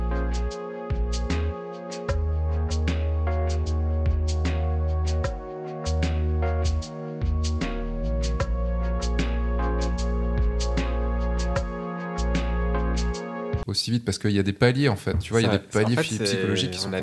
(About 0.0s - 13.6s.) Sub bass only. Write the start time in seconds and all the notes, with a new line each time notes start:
Already playing: A#1
0.90 A#1
1.29 D#2
2.09 D#2
2.70 D#2
3.66 D#2
5.86 D#2
7.22 D#2
7.61 D#1
8.01 A#1
8.40 A#1
9.02 A#1
9.98 A#1
12.18 A#1
13.53 A#1